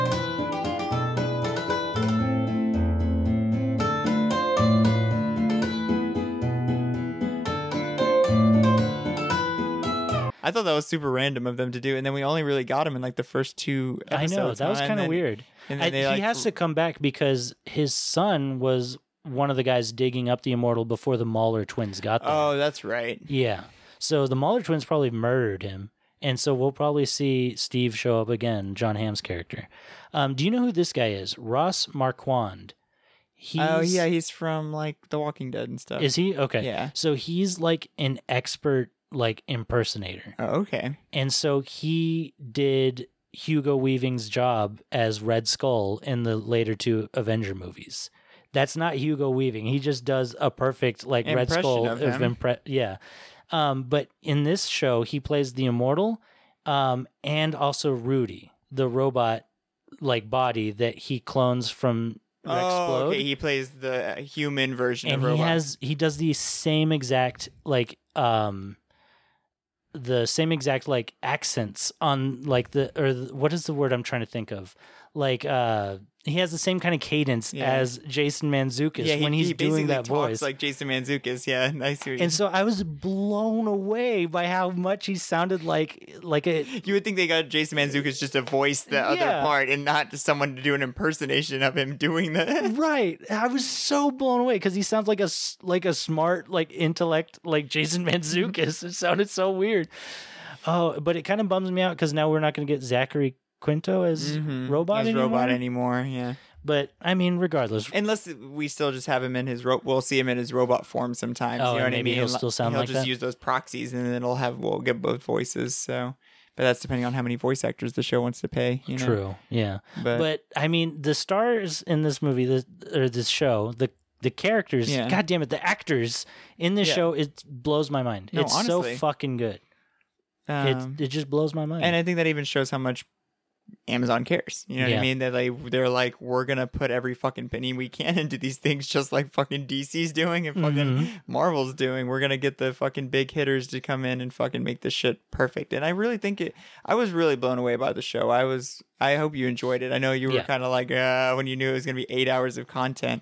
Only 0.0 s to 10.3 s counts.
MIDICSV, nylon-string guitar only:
0, 0, Header, 1, 2, 480
1, 0, Start_track
1, 0, Tempo, 525394
1, 105, Time_signature, 7, 3, 24, 8
1, 9413, End_track
2, 0, Start_track
2, 0, Title_t, "Nylon-string guitar"
2, 0, Program_c, 0, 24
2, 0, Note_on_c, 0, 47, 60
2, 98, Note_off_c, 0, 47, 0
2, 118, Note_on_c, 0, 52, 67
2, 349, Note_on_c, 0, 62, 46
2, 355, Note_on_c, 0, 68, 53
2, 356, Note_on_c, 0, 64, 44
2, 571, Note_off_c, 0, 62, 0
2, 577, Note_off_c, 0, 52, 0
2, 577, Note_off_c, 0, 64, 0
2, 579, Note_off_c, 0, 68, 0
2, 582, Note_on_c, 0, 62, 44
2, 589, Note_on_c, 0, 68, 51
2, 591, Note_on_c, 0, 64, 44
2, 828, Note_on_c, 0, 47, 70
2, 967, Note_off_c, 0, 62, 0
2, 971, Note_off_c, 0, 64, 0
2, 972, Note_off_c, 0, 68, 0
2, 1061, Note_on_c, 0, 62, 45
2, 1066, Note_on_c, 0, 68, 50
2, 1067, Note_on_c, 0, 64, 43
2, 1292, Note_off_c, 0, 47, 0
2, 1296, Note_on_c, 0, 52, 61
2, 1448, Note_off_c, 0, 62, 0
2, 1449, Note_off_c, 0, 64, 0
2, 1450, Note_off_c, 0, 68, 0
2, 1529, Note_on_c, 0, 62, 46
2, 1535, Note_on_c, 0, 64, 45
2, 1536, Note_on_c, 0, 68, 44
2, 1728, Note_off_c, 0, 62, 0
2, 1730, Note_off_c, 0, 64, 0
2, 1732, Note_off_c, 0, 68, 0
2, 1766, Note_off_c, 0, 52, 0
2, 1771, Note_on_c, 0, 45, 60
2, 2000, Note_on_c, 0, 57, 44
2, 2011, Note_on_c, 0, 60, 45
2, 2011, Note_on_c, 0, 64, 54
2, 2244, Note_off_c, 0, 45, 0
2, 2245, Note_off_c, 0, 57, 0
2, 2245, Note_off_c, 0, 60, 0
2, 2249, Note_off_c, 0, 64, 0
2, 2255, Note_on_c, 0, 57, 47
2, 2258, Note_on_c, 0, 60, 43
2, 2260, Note_on_c, 0, 64, 53
2, 2499, Note_on_c, 0, 40, 70
2, 2644, Note_off_c, 0, 57, 0
2, 2644, Note_off_c, 0, 60, 0
2, 2646, Note_off_c, 0, 64, 0
2, 2735, Note_on_c, 0, 57, 41
2, 2742, Note_on_c, 0, 60, 37
2, 2743, Note_on_c, 0, 64, 48
2, 2968, Note_off_c, 0, 40, 0
2, 2973, Note_on_c, 0, 45, 58
2, 3124, Note_off_c, 0, 57, 0
2, 3126, Note_off_c, 0, 60, 0
2, 3128, Note_off_c, 0, 64, 0
2, 3214, Note_on_c, 0, 57, 45
2, 3225, Note_on_c, 0, 60, 41
2, 3231, Note_on_c, 0, 64, 51
2, 3411, Note_off_c, 0, 57, 0
2, 3418, Note_off_c, 0, 60, 0
2, 3419, Note_off_c, 0, 64, 0
2, 3445, Note_off_c, 0, 45, 0
2, 3457, Note_on_c, 0, 50, 65
2, 3690, Note_on_c, 0, 57, 50
2, 3694, Note_on_c, 0, 62, 48
2, 3699, Note_on_c, 0, 65, 53
2, 3923, Note_off_c, 0, 57, 0
2, 3927, Note_off_c, 0, 50, 0
2, 3928, Note_off_c, 0, 62, 0
2, 3934, Note_on_c, 0, 57, 48
2, 3935, Note_off_c, 0, 65, 0
2, 3939, Note_on_c, 0, 62, 46
2, 3946, Note_on_c, 0, 65, 55
2, 4186, Note_on_c, 0, 45, 78
2, 4323, Note_off_c, 0, 57, 0
2, 4326, Note_off_c, 0, 62, 0
2, 4330, Note_off_c, 0, 65, 0
2, 4415, Note_on_c, 0, 57, 47
2, 4422, Note_on_c, 0, 62, 43
2, 4426, Note_on_c, 0, 65, 52
2, 4651, Note_off_c, 0, 45, 0
2, 4666, Note_on_c, 0, 50, 64
2, 4803, Note_off_c, 0, 57, 0
2, 4807, Note_off_c, 0, 62, 0
2, 4810, Note_off_c, 0, 65, 0
2, 4897, Note_on_c, 0, 57, 49
2, 4904, Note_on_c, 0, 62, 39
2, 4909, Note_on_c, 0, 65, 51
2, 5093, Note_off_c, 0, 57, 0
2, 5095, Note_off_c, 0, 62, 0
2, 5099, Note_off_c, 0, 65, 0
2, 5131, Note_off_c, 0, 50, 0
2, 5148, Note_on_c, 0, 52, 68
2, 5376, Note_on_c, 0, 59, 49
2, 5380, Note_on_c, 0, 64, 52
2, 5381, Note_on_c, 0, 68, 59
2, 5605, Note_off_c, 0, 59, 0
2, 5612, Note_off_c, 0, 52, 0
2, 5613, Note_off_c, 0, 68, 0
2, 5614, Note_off_c, 0, 64, 0
2, 5616, Note_on_c, 0, 59, 53
2, 5623, Note_on_c, 0, 64, 47
2, 5626, Note_on_c, 0, 68, 53
2, 5861, Note_on_c, 0, 47, 74
2, 6003, Note_off_c, 0, 59, 0
2, 6008, Note_off_c, 0, 68, 0
2, 6009, Note_off_c, 0, 64, 0
2, 6099, Note_on_c, 0, 59, 51
2, 6101, Note_on_c, 0, 64, 43
2, 6107, Note_on_c, 0, 68, 51
2, 6328, Note_off_c, 0, 47, 0
2, 6340, Note_on_c, 0, 52, 65
2, 6485, Note_off_c, 0, 64, 0
2, 6486, Note_off_c, 0, 59, 0
2, 6490, Note_off_c, 0, 68, 0
2, 6584, Note_on_c, 0, 59, 53
2, 6588, Note_on_c, 0, 68, 54
2, 6589, Note_on_c, 0, 64, 42
2, 6776, Note_off_c, 0, 59, 0
2, 6778, Note_off_c, 0, 68, 0
2, 6779, Note_off_c, 0, 64, 0
2, 6807, Note_off_c, 0, 52, 0
2, 6824, Note_on_c, 0, 50, 64
2, 7067, Note_on_c, 0, 62, 51
2, 7072, Note_on_c, 0, 65, 51
2, 7074, Note_on_c, 0, 69, 57
2, 7290, Note_off_c, 0, 50, 0
2, 7304, Note_off_c, 0, 62, 0
2, 7305, Note_off_c, 0, 65, 0
2, 7310, Note_off_c, 0, 69, 0
2, 7314, Note_on_c, 0, 62, 54
2, 7318, Note_on_c, 0, 65, 46
2, 7321, Note_on_c, 0, 69, 53
2, 7563, Note_on_c, 0, 45, 78
2, 7694, Note_off_c, 0, 62, 0
2, 7695, Note_off_c, 0, 65, 0
2, 7698, Note_off_c, 0, 69, 0
2, 7794, Note_on_c, 0, 62, 50
2, 7800, Note_on_c, 0, 65, 44
2, 7802, Note_on_c, 0, 69, 52
2, 8019, Note_off_c, 0, 45, 0
2, 8026, Note_on_c, 0, 50, 67
2, 8175, Note_off_c, 0, 62, 0
2, 8176, Note_off_c, 0, 65, 0
2, 8179, Note_off_c, 0, 69, 0
2, 8268, Note_on_c, 0, 62, 43
2, 8272, Note_on_c, 0, 65, 44
2, 8272, Note_on_c, 0, 69, 55
2, 8458, Note_off_c, 0, 62, 0
2, 8460, Note_off_c, 0, 69, 0
2, 8461, Note_off_c, 0, 65, 0
2, 8490, Note_off_c, 0, 50, 0
2, 8512, Note_on_c, 0, 52, 64
2, 8750, Note_on_c, 0, 59, 51
2, 8754, Note_on_c, 0, 68, 52
2, 8755, Note_on_c, 0, 64, 43
2, 8973, Note_off_c, 0, 52, 0
2, 8990, Note_off_c, 0, 59, 0
2, 8993, Note_off_c, 0, 64, 0
2, 8994, Note_off_c, 0, 68, 0
2, 8999, Note_on_c, 0, 59, 50
2, 9005, Note_on_c, 0, 68, 56
2, 9006, Note_on_c, 0, 64, 47
2, 9236, Note_on_c, 0, 47, 71
2, 9377, Note_off_c, 0, 59, 0
2, 9380, Note_off_c, 0, 64, 0
2, 9380, Note_off_c, 0, 68, 0
2, 9413, Note_off_c, 0, 47, 0
2, 9413, End_track
0, 0, End_of_file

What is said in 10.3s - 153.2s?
I thought that was super random of them to do, and then we only really got him in like the first two. I know that was kind of weird. and I, then they, he like, has to come back because his son was one of the guys digging up the immortal before the Mauler twins got there. Oh, that's right. Yeah. So the Mauler twins probably murdered him. And so we'll probably see Steve show up again, Jon Hamm's character. Um, do you know who this guy is? Ross Marquand. He's, oh yeah, he's from like The Walking Dead and stuff. Is he? Okay. Yeah. So he's like an expert like impersonator. oh, okay. And so he did Hugo Weaving's job as Red Skull in the later two Avenger movies. That's not Hugo Weaving. He just does a perfect like Red Skull of him. impre- yeah. Um, but in this show, he plays the Immortal, um, and also Rudy, the robot like body that he clones from Rex Oh, okay. He plays the human version and of he has he does the same exact like um the same exact like accents on like the or the, what is the word I'm trying to think of like uh he has the same kind of cadence Yeah. as Jason Mantzoukas yeah, he, when he's he doing that voice like Jason Mantzoukas. Yeah. What and so I was blown away by how much he sounded like like a you would think they got Jason Mantzoukas just to voice the other part and not just someone to do an impersonation of him doing that. Right. I was so blown away because he sounds like a like a smart like intellect like Jason Mantzoukas. it sounded so weird. Oh, but it kind of bums me out because now we're not going to get Zachary Quinto as robot As anymore. robot anymore. Yeah, But I mean, regardless, unless we still just have him in his ro- we'll see him in his robot form sometimes. Oh, you know what I mean? he'll still sound he'll like just that? use those proxies, and then it'll have we'll get both voices. So, but that's depending on how many voice actors the show wants to pay. You know? true. Yeah. But- But, I mean, the stars in this movie, the, or this show, the the characters, Yeah. god damn it, the actors in this Yeah. show, it blows my mind. No, it's honestly. so fucking good. Um, it, it just blows my mind. and I think that even shows how much Amazon cares. You know what Yeah. I mean? That like they're like, we're gonna put every fucking penny we can into these things, just like fucking DC's doing and fucking Mm-hmm. Marvel's doing. We're gonna get the fucking big hitters to come in and fucking make this shit perfect. And I really think it. I was really blown away by the show. I was. I hope you enjoyed it. I know you were Yeah. kind of like uh, when you knew it was gonna be eight hours of content.